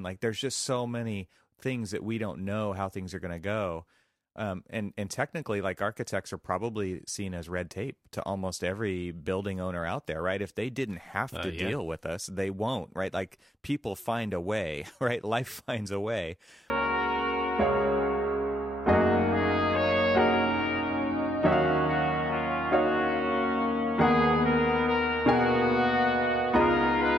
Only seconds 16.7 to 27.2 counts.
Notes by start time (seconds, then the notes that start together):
Already playing: C#2 C#3 A#3 C#4 F#4 A#4 C#5
17.59 C#2 C#3 G#3 C#4 C#5 F5
18.86 F#1 F#2 A3 A#3 F#4 G#4 D#5
18.90 A#3 D#4
19.32 G#4
19.75 C#5
20.15 A#3 C#4 D#4 F#4 G#4 A#4 F#5
21.43 D#2 D#3 F#3 A#3 C#4 D#4 F#4 C#5 E5
21.52 F5
21.88 F#4
22.31 F4
22.71 A#3 C#4 D#4 F#4 C#5 F5
23.98 D#2 D#3 A#3 B3 G#4 A#4 F#5
24.04 B3
24.44 A#4
24.88 A#4
25.26 B2 B3 G#4 A#4 G#5
25.30 A#3 F#4
26.53 C#2 C#3 B3 F4 D#5 A#5
26.58 D#4 F4 A#4
27.01 B4